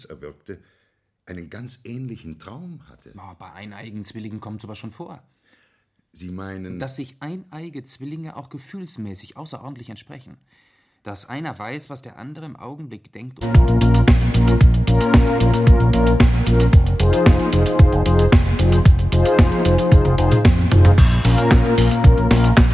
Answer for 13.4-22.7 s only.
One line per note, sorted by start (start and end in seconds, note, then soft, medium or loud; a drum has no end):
13.41 13.78 A#2 medium
13.41 13.78 A#3 medium
13.41 13.78 C#4 medium
13.41 13.78 F4 medium
13.41 13.78 A#4 medium
13.41 closed hi-hat soft
13.55 13.64 A#1 medium
13.55 kick loud
13.55 closed hi-hat soft
13.68 13.78 A#1 medium
13.68 closed hi-hat soft
13.81 14.01 A#1 medium
13.81 14.00 A#2 medium
13.81 14.00 A#3 medium
13.81 14.00 C#4 medium
13.81 14.00 F4 medium
13.81 14.00 A#4 loud
13.81 closed hi-hat medium
13.94 closed hi-hat soft
14.08 14.27 A#1 medium
14.08 kick loud
14.08 snare loud
14.08 closed hi-hat soft
14.21 closed hi-hat soft
14.34 14.54 A#1 medium
14.34 14.53 A#2 medium
14.34 14.53 A#3 medium
14.34 14.53 C#4 medium
14.34 14.53 F4 medium
14.34 14.53 A#4 loud
14.34 closed hi-hat medium
14.48 closed hi-hat soft
14.61 14.80 A#1 medium
14.61 kick loud
14.61 closed hi-hat medium
14.74 closed hi-hat soft
14.87 14.97 A#1 medium
14.87 15.37 A#2 loud
14.87 15.37 A#3 medium
14.87 15.37 C#4 medium
14.87 15.37 F4 medium
14.87 15.37 A#4 loud
14.87 closed hi-hat medium
15.01 closed hi-hat soft
15.14 15.24 A#1 loud
15.14 kick loud
15.14 snare loud
15.14 closed hi-hat medium
15.27 closed hi-hat soft
15.40 15.50 A#1 medium
15.40 15.50 A#2 medium
15.40 15.50 A#3 medium
15.40 15.50 C#4 medium
15.40 15.50 F4 medium
15.40 15.50 A#4 medium
15.40 closed hi-hat medium
15.53 15.90 A#2 medium
15.53 15.90 A#3 medium
15.53 15.90 C#4 medium
15.53 15.90 F4 medium
15.53 15.90 A#4 medium
15.53 closed hi-hat medium
15.67 15.77 A#1 medium
15.67 kick loud
15.67 closed hi-hat soft
15.80 15.90 A#1 medium
15.80 closed hi-hat soft
15.93 16.13 A#1 medium
15.93 16.13 A#2 medium
15.93 16.13 A#3 medium
15.93 16.13 C#4 medium
15.93 16.13 F4 medium
15.93 16.13 A#4 loud
15.93 closed hi-hat medium
16.07 closed hi-hat soft
16.20 16.40 A#1 loud
16.20 kick loud
16.20 snare loud
16.20 closed hi-hat medium
16.33 closed hi-hat soft
16.46 16.66 A#1 medium
16.46 16.66 A#3 medium
16.46 16.66 C#4 medium
16.46 16.66 F4 medium
16.46 16.66 A#4 loud
16.46 closed hi-hat medium
16.60 closed hi-hat medium
16.73 16.93 F1 medium
16.73 kick loud
16.73 closed hi-hat soft
16.86 closed hi-hat soft
16.99 17.09 F1 medium
16.99 17.49 F3 loud
16.99 17.50 D#4 medium
16.99 17.49 F4 medium
16.99 17.49 G#4 medium
16.99 17.49 C5 loud
16.99 closed hi-hat medium
17.13 closed hi-hat medium
17.26 17.36 F1 loud
17.26 kick loud
17.26 snare loud
17.26 closed hi-hat medium
17.39 closed hi-hat soft
17.53 17.62 F1 medium
17.53 17.63 F3 medium
17.53 17.63 D#4 medium
17.53 17.63 F4 medium
17.53 17.63 G#4 medium
17.53 17.63 C5 loud
17.53 closed hi-hat medium
17.66 18.03 F3 medium
17.66 18.03 D#4 medium
17.66 18.03 F4 medium
17.66 18.03 G#4 medium
17.66 18.03 C5 medium
17.66 closed hi-hat medium
17.79 17.89 F1 medium
17.79 kick loud
17.79 closed hi-hat medium
17.92 18.02 F1 medium
17.92 closed hi-hat soft
18.06 18.25 F1 medium
18.06 18.25 F3 medium
18.06 18.25 D#4 medium
18.06 18.25 F4 medium
18.06 18.25 G#4 medium
18.06 18.25 C5 loud
18.06 closed hi-hat medium
18.19 closed hi-hat medium
18.32 18.52 F1 medium
18.32 kick loud
18.32 snare loud
18.32 closed hi-hat medium
18.46 closed hi-hat soft
18.59 18.78 F1 medium
18.59 18.78 F3 medium
18.59 18.78 D#4 medium
18.59 18.78 F4 medium
18.59 18.78 G#4 medium
18.59 18.78 C5 medium
18.59 closed hi-hat medium
18.72 closed hi-hat medium
18.85 19.05 F1 loud
18.85 kick loud
18.85 closed hi-hat medium
18.99 closed hi-hat soft
19.12 19.22 F1 medium
19.12 19.62 F3 loud
19.12 19.62 D#4 medium
19.12 19.62 F4 medium
19.12 19.62 G#4 medium
19.12 19.62 C5 loud
19.12 closed hi-hat loud
19.25 closed hi-hat medium
19.39 19.48 F1 loud
19.39 kick loud
19.39 snare loud
19.39 closed hi-hat medium
19.52 closed hi-hat soft
19.65 19.75 F1 medium
19.65 19.75 F3 medium
19.65 19.75 D#4 medium
19.65 19.75 F4 medium
19.65 19.75 G#4 medium
19.65 19.75 C5 loud
19.65 closed hi-hat medium
19.78 20.15 F3 medium
19.78 20.15 D#4 medium
19.78 20.15 F4 medium
19.78 20.15 G#4 medium
19.78 20.15 C5 medium
19.78 closed hi-hat medium
19.92 20.01 F1 medium
19.92 kick loud
19.92 closed hi-hat medium
19.92 high tom medium
20.05 20.15 F1 medium
20.05 closed hi-hat soft
20.05 high tom medium
20.18 20.28 F1 medium
20.18 20.38 F3 medium
20.18 20.38 D#4 medium
20.18 20.38 F4 medium
20.18 20.38 G#4 medium
20.18 20.38 C5 loud
20.18 closed hi-hat medium
20.32 closed hi-hat medium
20.32 mid tom medium
20.45 20.64 F2 medium
20.45 kick loud
20.45 snare loud
20.45 closed hi-hat medium
20.45 mid tom medium
20.58 closed hi-hat soft
20.71 20.91 F1 medium
20.71 20.91 D#4 medium
20.71 20.91 F4 medium
20.71 20.91 G#4 medium
20.71 20.91 C5 loud
20.71 closed hi-hat loud
20.71 mid tom loud
20.85 closed hi-hat medium
20.85 mid tom medium
20.98 21.17 A#1 loud
20.98 kick loud
20.98 closed hi-hat medium
20.98 crash loud
21.11 closed hi-hat soft
21.24 21.34 A#1 medium
21.24 21.74 A#2 loud
21.24 21.74 A#3 medium
21.24 21.74 C#4 medium
21.24 21.74 F4 medium
21.24 21.74 A#4 loud
21.24 open hi-hat loud
21.38 closed hi-hat medium
21.51 21.61 A#1 loud
21.51 kick loud
21.51 snare loud
21.51 clap medium
21.51 closed hi-hat medium
21.65 closed hi-hat soft
21.77 21.87 A#1 medium
21.77 21.88 A#2 medium
21.77 21.88 A#3 medium
21.77 21.88 C#4 medium
21.77 21.88 F4 medium
21.77 21.88 A#4 loud
21.77 open hi-hat loud
21.91 22.27 A#2 medium
21.91 22.27 A#3 medium
21.91 22.27 C#4 medium
21.91 22.27 F4 medium
21.91 22.27 A#4 medium
21.91 closed hi-hat medium
22.04 22.14 A#1 loud
22.04 kick loud
22.04 closed hi-hat medium
22.17 22.27 A#1 medium
22.17 closed hi-hat soft
22.30 22.50 A#1 loud
22.30 22.50 A#2 medium
22.30 22.50 A#3 medium
22.30 22.50 C#4 medium
22.30 22.50 F4 medium
22.30 22.50 A#4 loud
22.30 snare medium
22.30 open hi-hat loud
22.44 closed hi-hat medium
22.57 22.73 A#1 medium
22.57 kick loud
22.57 snare loud
22.57 clap loud
22.57 closed hi-hat medium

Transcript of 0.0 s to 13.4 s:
erwürgte, einen ganz ähnlichen Traum hatte. Bei eineigen Zwillingen kommt aber schon vor. Sie meinen. Dass sich eineige Zwillinge auch gefühlsmäßig außerordentlich entsprechen. Dass einer weiß, was der andere im Augenblick denkt